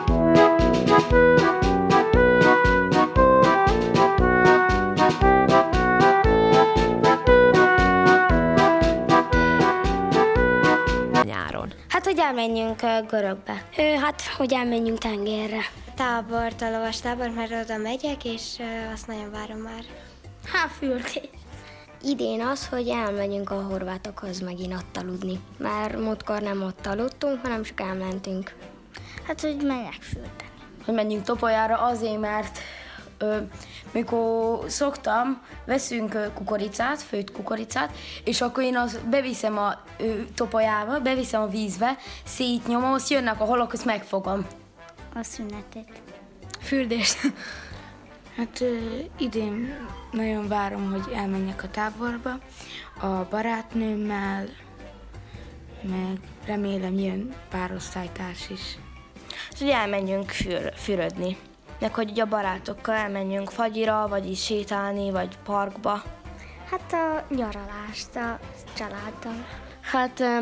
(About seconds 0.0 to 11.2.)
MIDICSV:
0, 0, Header, 1, 5, 480
1, 0, Start_track
1, 0, Key_signature, 1, "minor"
1, 0, Tempo, 513699
1, 72, Time_signature, 2, 2, 24, 8
1, 10490, End_track
2, 0, Start_track
2, 0, Title_t, "Flugelhorn"
2, 0, Program_c, 0, 56
2, 100, Note_on_c, 0, 64, 90
2, 788, Note_off_c, 0, 64, 0
2, 1042, Note_on_c, 0, 71, 98
2, 1320, Note_on_c, 0, 66, 78
2, 1334, Note_off_c, 0, 71, 0
2, 1531, Note_on_c, 0, 67, 60
2, 1545, Note_off_c, 0, 66, 0
2, 1782, Note_off_c, 0, 67, 0
2, 1796, Note_on_c, 0, 69, 80
2, 2020, Note_on_c, 0, 71, 102
2, 2034, Note_off_c, 0, 69, 0
2, 2743, Note_off_c, 0, 71, 0
2, 2964, Note_on_c, 0, 72, 106
2, 3228, Note_on_c, 0, 67, 97
2, 3242, Note_off_c, 0, 72, 0
2, 3460, Note_on_c, 0, 69, 78
2, 3474, Note_off_c, 0, 67, 0
2, 3702, Note_off_c, 0, 69, 0
2, 3722, Note_on_c, 0, 67, 76
2, 3911, Note_off_c, 0, 67, 0
2, 3929, Note_on_c, 0, 66, 88
2, 4622, Note_off_c, 0, 66, 0
2, 4872, Note_on_c, 0, 67, 92
2, 5113, Note_off_c, 0, 67, 0
2, 5118, Note_on_c, 0, 64, 68
2, 5354, Note_on_c, 0, 66, 78
2, 5368, Note_off_c, 0, 64, 0
2, 5613, Note_on_c, 0, 67, 87
2, 5627, Note_off_c, 0, 66, 0
2, 5826, Note_off_c, 0, 67, 0
2, 5832, Note_on_c, 0, 69, 107
2, 6527, Note_off_c, 0, 69, 0
2, 6781, Note_on_c, 0, 71, 115
2, 7021, Note_off_c, 0, 71, 0
2, 7038, Note_on_c, 0, 66, 102
2, 7759, Note_on_c, 0, 64, 87
2, 7773, Note_off_c, 0, 66, 0
2, 8494, Note_off_c, 0, 64, 0
2, 8700, Note_on_c, 0, 71, 95
2, 8972, Note_on_c, 0, 66, 81
2, 8986, Note_off_c, 0, 71, 0
2, 9201, Note_on_c, 0, 67, 63
2, 9215, Note_off_c, 0, 66, 0
2, 9455, Note_off_c, 0, 67, 0
2, 9472, Note_on_c, 0, 69, 86
2, 9678, Note_on_c, 0, 71, 93
2, 9692, Note_off_c, 0, 69, 0
2, 10411, Note_off_c, 0, 71, 0
2, 10490, End_track
3, 0, Start_track
3, 0, Title_t, "Accordion"
3, 0, Program_c, 1, 21
3, 335, Note_on_c, 1, 68, 69
3, 337, Note_on_c, 1, 59, 61
3, 337, Note_on_c, 1, 64, 54
3, 432, Note_off_c, 1, 68, 0
3, 433, Note_off_c, 1, 59, 0
3, 433, Note_off_c, 1, 64, 0
3, 822, Note_on_c, 1, 64, 60
3, 824, Note_on_c, 1, 68, 66
3, 828, Note_on_c, 1, 59, 66
3, 917, Note_off_c, 1, 64, 0
3, 918, Note_off_c, 1, 68, 0
3, 920, Note_off_c, 1, 59, 0
3, 1302, Note_on_c, 1, 59, 54
3, 1303, Note_on_c, 1, 67, 62
3, 1306, Note_on_c, 1, 64, 53
3, 1398, Note_off_c, 1, 59, 0
3, 1399, Note_off_c, 1, 67, 0
3, 1400, Note_off_c, 1, 64, 0
3, 1780, Note_on_c, 1, 64, 51
3, 1781, Note_on_c, 1, 59, 53
3, 1782, Note_on_c, 1, 67, 66
3, 1877, Note_off_c, 1, 59, 0
3, 1877, Note_off_c, 1, 64, 0
3, 1878, Note_off_c, 1, 67, 0
3, 2266, Note_on_c, 1, 59, 60
3, 2272, Note_on_c, 1, 63, 53
3, 2274, Note_on_c, 1, 66, 72
3, 2359, Note_off_c, 1, 59, 0
3, 2361, Note_off_c, 1, 63, 0
3, 2363, Note_off_c, 1, 66, 0
3, 2745, Note_on_c, 1, 59, 62
3, 2745, Note_on_c, 1, 63, 66
3, 2748, Note_on_c, 1, 66, 64
3, 2837, Note_off_c, 1, 59, 0
3, 2837, Note_off_c, 1, 63, 0
3, 2839, Note_off_c, 1, 66, 0
3, 3208, Note_on_c, 1, 60, 58
3, 3209, Note_on_c, 1, 64, 57
3, 3211, Note_on_c, 1, 67, 70
3, 3307, Note_off_c, 1, 60, 0
3, 3308, Note_off_c, 1, 64, 0
3, 3309, Note_off_c, 1, 67, 0
3, 3692, Note_on_c, 1, 60, 49
3, 3695, Note_on_c, 1, 64, 46
3, 3695, Note_on_c, 1, 67, 54
3, 3789, Note_off_c, 1, 60, 0
3, 3790, Note_off_c, 1, 64, 0
3, 3790, Note_off_c, 1, 67, 0
3, 4153, Note_on_c, 1, 63, 50
3, 4155, Note_on_c, 1, 66, 73
3, 4161, Note_on_c, 1, 59, 60
3, 4260, Note_off_c, 1, 63, 0
3, 4261, Note_off_c, 1, 66, 0
3, 4264, Note_off_c, 1, 59, 0
3, 4651, Note_on_c, 1, 59, 57
3, 4653, Note_on_c, 1, 63, 65
3, 4654, Note_on_c, 1, 66, 70
3, 4751, Note_off_c, 1, 59, 0
3, 4752, Note_off_c, 1, 63, 0
3, 4752, Note_off_c, 1, 66, 0
3, 5142, Note_on_c, 1, 60, 57
3, 5142, Note_on_c, 1, 64, 52
3, 5142, Note_on_c, 1, 67, 66
3, 5236, Note_off_c, 1, 60, 0
3, 5236, Note_off_c, 1, 64, 0
3, 5236, Note_off_c, 1, 67, 0
3, 5605, Note_on_c, 1, 60, 51
3, 5608, Note_on_c, 1, 67, 53
3, 5609, Note_on_c, 1, 64, 49
3, 5706, Note_off_c, 1, 60, 0
3, 5708, Note_off_c, 1, 64, 0
3, 5708, Note_off_c, 1, 67, 0
3, 6091, Note_on_c, 1, 60, 68
3, 6093, Note_on_c, 1, 69, 67
3, 6096, Note_on_c, 1, 64, 49
3, 6188, Note_off_c, 1, 60, 0
3, 6189, Note_off_c, 1, 69, 0
3, 6190, Note_off_c, 1, 64, 0
3, 6570, Note_on_c, 1, 69, 68
3, 6571, Note_on_c, 1, 60, 76
3, 6574, Note_on_c, 1, 64, 58
3, 6666, Note_off_c, 1, 69, 0
3, 6667, Note_off_c, 1, 60, 0
3, 6668, Note_off_c, 1, 64, 0
3, 7041, Note_on_c, 1, 59, 62
3, 7044, Note_on_c, 1, 63, 55
3, 7047, Note_on_c, 1, 66, 70
3, 7140, Note_off_c, 1, 59, 0
3, 7142, Note_off_c, 1, 63, 0
3, 7143, Note_off_c, 1, 66, 0
3, 7519, Note_on_c, 1, 59, 52
3, 7521, Note_on_c, 1, 63, 53
3, 7525, Note_on_c, 1, 66, 55
3, 7620, Note_off_c, 1, 59, 0
3, 7621, Note_off_c, 1, 63, 0
3, 7623, Note_off_c, 1, 66, 0
3, 8000, Note_on_c, 1, 59, 55
3, 8000, Note_on_c, 1, 64, 47
3, 8001, Note_on_c, 1, 67, 70
3, 8102, Note_off_c, 1, 59, 0
3, 8102, Note_off_c, 1, 64, 0
3, 8103, Note_off_c, 1, 67, 0
3, 8493, Note_on_c, 1, 64, 56
3, 8494, Note_on_c, 1, 67, 73
3, 8495, Note_on_c, 1, 59, 59
3, 8591, Note_off_c, 1, 59, 0
3, 8591, Note_off_c, 1, 64, 0
3, 8591, Note_off_c, 1, 67, 0
3, 8967, Note_on_c, 1, 59, 52
3, 8968, Note_on_c, 1, 64, 48
3, 8969, Note_on_c, 1, 67, 59
3, 9069, Note_off_c, 1, 59, 0
3, 9069, Note_off_c, 1, 64, 0
3, 9069, Note_off_c, 1, 67, 0
3, 9460, Note_on_c, 1, 59, 51
3, 9461, Note_on_c, 1, 67, 52
3, 9464, Note_on_c, 1, 64, 49
3, 9556, Note_off_c, 1, 59, 0
3, 9556, Note_off_c, 1, 67, 0
3, 9558, Note_off_c, 1, 64, 0
3, 9934, Note_on_c, 1, 59, 54
3, 9935, Note_on_c, 1, 66, 70
3, 9940, Note_on_c, 1, 63, 49
3, 10032, Note_off_c, 1, 59, 0
3, 10032, Note_off_c, 1, 66, 0
3, 10035, Note_off_c, 1, 63, 0
3, 10404, Note_on_c, 1, 59, 65
3, 10405, Note_on_c, 1, 63, 64
3, 10408, Note_on_c, 1, 66, 71
3, 10490, Note_off_c, 1, 59, 0
3, 10490, Note_off_c, 1, 63, 0
3, 10490, Note_off_c, 1, 66, 0
3, 10490, End_track
4, 0, Start_track
4, 0, Title_t, "Tuba"
4, 0, Program_c, 2, 58
4, 71, Note_on_c, 2, 40, 83
4, 384, Note_off_c, 2, 40, 0
4, 554, Note_on_c, 2, 35, 81
4, 867, Note_off_c, 2, 35, 0
4, 1026, Note_on_c, 2, 40, 78
4, 1342, Note_off_c, 2, 40, 0
4, 1513, Note_on_c, 2, 42, 69
4, 1826, Note_off_c, 2, 42, 0
4, 1992, Note_on_c, 2, 35, 97
4, 2304, Note_off_c, 2, 35, 0
4, 2472, Note_on_c, 2, 42, 65
4, 2783, Note_off_c, 2, 42, 0
4, 2952, Note_on_c, 2, 36, 98
4, 3263, Note_off_c, 2, 36, 0
4, 3428, Note_on_c, 2, 34, 80
4, 3740, Note_off_c, 2, 34, 0
4, 3907, Note_on_c, 2, 35, 94
4, 4220, Note_off_c, 2, 35, 0
4, 4384, Note_on_c, 2, 43, 60
4, 4700, Note_off_c, 2, 43, 0
4, 4873, Note_on_c, 2, 36, 81
4, 5185, Note_off_c, 2, 36, 0
4, 5353, Note_on_c, 2, 35, 67
4, 5663, Note_off_c, 2, 35, 0
4, 5834, Note_on_c, 2, 33, 85
4, 6143, Note_off_c, 2, 33, 0
4, 6309, Note_on_c, 2, 34, 78
4, 6618, Note_off_c, 2, 34, 0
4, 6792, Note_on_c, 2, 35, 91
4, 7100, Note_off_c, 2, 35, 0
4, 7267, Note_on_c, 2, 42, 82
4, 7578, Note_off_c, 2, 42, 0
4, 7748, Note_on_c, 2, 40, 100
4, 8061, Note_off_c, 2, 40, 0
4, 8231, Note_on_c, 2, 35, 64
4, 8544, Note_off_c, 2, 35, 0
4, 8713, Note_on_c, 2, 40, 91
4, 9025, Note_off_c, 2, 40, 0
4, 9191, Note_on_c, 2, 42, 60
4, 9504, Note_off_c, 2, 42, 0
4, 9675, Note_on_c, 2, 35, 74
4, 9985, Note_off_c, 2, 35, 0
4, 10155, Note_on_c, 2, 35, 62
4, 10464, Note_off_c, 2, 35, 0
4, 10490, End_track
5, 0, Start_track
5, 0, Title_t, "Drums"
5, 72, Note_on_c, 9, 36, 77
5, 165, Note_off_c, 9, 36, 0
5, 328, Note_on_c, 9, 38, 68
5, 421, Note_off_c, 9, 38, 0
5, 553, Note_on_c, 9, 36, 50
5, 554, Note_on_c, 9, 38, 35
5, 646, Note_off_c, 9, 36, 0
5, 647, Note_off_c, 9, 38, 0
5, 680, Note_on_c, 9, 38, 41
5, 774, Note_off_c, 9, 38, 0
5, 804, Note_on_c, 9, 38, 46
5, 898, Note_off_c, 9, 38, 0
5, 915, Note_on_c, 9, 38, 63
5, 1008, Note_off_c, 9, 38, 0
5, 1032, Note_on_c, 9, 36, 68
5, 1125, Note_off_c, 9, 36, 0
5, 1284, Note_on_c, 9, 38, 76
5, 1377, Note_off_c, 9, 38, 0
5, 1511, Note_on_c, 9, 38, 46
5, 1516, Note_on_c, 9, 36, 50
5, 1605, Note_off_c, 9, 38, 0
5, 1610, Note_off_c, 9, 36, 0
5, 1774, Note_on_c, 9, 38, 61
5, 1867, Note_off_c, 9, 38, 0
5, 1996, Note_on_c, 9, 36, 78
5, 2089, Note_off_c, 9, 36, 0
5, 2252, Note_on_c, 9, 38, 73
5, 2345, Note_off_c, 9, 38, 0
5, 2468, Note_on_c, 9, 38, 41
5, 2474, Note_on_c, 9, 36, 55
5, 2561, Note_off_c, 9, 38, 0
5, 2567, Note_off_c, 9, 36, 0
5, 2725, Note_on_c, 9, 38, 65
5, 2818, Note_off_c, 9, 38, 0
5, 2951, Note_on_c, 9, 36, 71
5, 3044, Note_off_c, 9, 36, 0
5, 3200, Note_on_c, 9, 38, 70
5, 3294, Note_off_c, 9, 38, 0
5, 3423, Note_on_c, 9, 38, 50
5, 3428, Note_on_c, 9, 36, 52
5, 3516, Note_off_c, 9, 38, 0
5, 3522, Note_off_c, 9, 36, 0
5, 3551, Note_on_c, 9, 38, 22
5, 3644, Note_off_c, 9, 38, 0
5, 3684, Note_on_c, 9, 38, 68
5, 3777, Note_off_c, 9, 38, 0
5, 3907, Note_on_c, 9, 36, 72
5, 4001, Note_off_c, 9, 36, 0
5, 4158, Note_on_c, 9, 38, 77
5, 4251, Note_off_c, 9, 38, 0
5, 4379, Note_on_c, 9, 38, 37
5, 4387, Note_on_c, 9, 36, 48
5, 4472, Note_off_c, 9, 38, 0
5, 4480, Note_off_c, 9, 36, 0
5, 4638, Note_on_c, 9, 38, 49
5, 4731, Note_off_c, 9, 38, 0
5, 4754, Note_on_c, 9, 38, 55
5, 4847, Note_off_c, 9, 38, 0
5, 4872, Note_on_c, 9, 36, 72
5, 4965, Note_off_c, 9, 36, 0
5, 5125, Note_on_c, 9, 38, 68
5, 5219, Note_off_c, 9, 38, 0
5, 5351, Note_on_c, 9, 38, 46
5, 5354, Note_on_c, 9, 36, 53
5, 5445, Note_off_c, 9, 38, 0
5, 5447, Note_off_c, 9, 36, 0
5, 5604, Note_on_c, 9, 38, 69
5, 5698, Note_off_c, 9, 38, 0
5, 5833, Note_on_c, 9, 36, 78
5, 5926, Note_off_c, 9, 36, 0
5, 6093, Note_on_c, 9, 38, 68
5, 6186, Note_off_c, 9, 38, 0
5, 6313, Note_on_c, 9, 36, 44
5, 6317, Note_on_c, 9, 38, 54
5, 6407, Note_off_c, 9, 36, 0
5, 6411, Note_off_c, 9, 38, 0
5, 6575, Note_on_c, 9, 38, 63
5, 6668, Note_off_c, 9, 38, 0
5, 6792, Note_on_c, 9, 36, 66
5, 6886, Note_off_c, 9, 36, 0
5, 7044, Note_on_c, 9, 38, 76
5, 7137, Note_off_c, 9, 38, 0
5, 7269, Note_on_c, 9, 36, 57
5, 7270, Note_on_c, 9, 38, 45
5, 7362, Note_off_c, 9, 36, 0
5, 7363, Note_off_c, 9, 38, 0
5, 7528, Note_on_c, 9, 38, 54
5, 7621, Note_off_c, 9, 38, 0
5, 7750, Note_on_c, 9, 36, 73
5, 7843, Note_off_c, 9, 36, 0
5, 8008, Note_on_c, 9, 38, 78
5, 8102, Note_off_c, 9, 38, 0
5, 8233, Note_on_c, 9, 36, 45
5, 8236, Note_on_c, 9, 38, 48
5, 8327, Note_off_c, 9, 36, 0
5, 8330, Note_off_c, 9, 38, 0
5, 8492, Note_on_c, 9, 38, 61
5, 8585, Note_off_c, 9, 38, 0
5, 8714, Note_on_c, 9, 36, 74
5, 8714, Note_on_c, 9, 49, 64
5, 8807, Note_off_c, 9, 36, 0
5, 8807, Note_off_c, 9, 49, 0
5, 8968, Note_on_c, 9, 38, 63
5, 9061, Note_off_c, 9, 38, 0
5, 9193, Note_on_c, 9, 38, 45
5, 9195, Note_on_c, 9, 36, 52
5, 9287, Note_off_c, 9, 38, 0
5, 9288, Note_off_c, 9, 36, 0
5, 9450, Note_on_c, 9, 38, 60
5, 9544, Note_off_c, 9, 38, 0
5, 9676, Note_on_c, 9, 36, 58
5, 9769, Note_off_c, 9, 36, 0
5, 9934, Note_on_c, 9, 38, 70
5, 10028, Note_off_c, 9, 38, 0
5, 10152, Note_on_c, 9, 38, 46
5, 10155, Note_on_c, 9, 36, 45
5, 10245, Note_off_c, 9, 38, 0
5, 10249, Note_off_c, 9, 36, 0
5, 10409, Note_on_c, 9, 38, 52
5, 10490, Note_off_c, 9, 38, 0
5, 10490, End_track
0, 0, End_of_file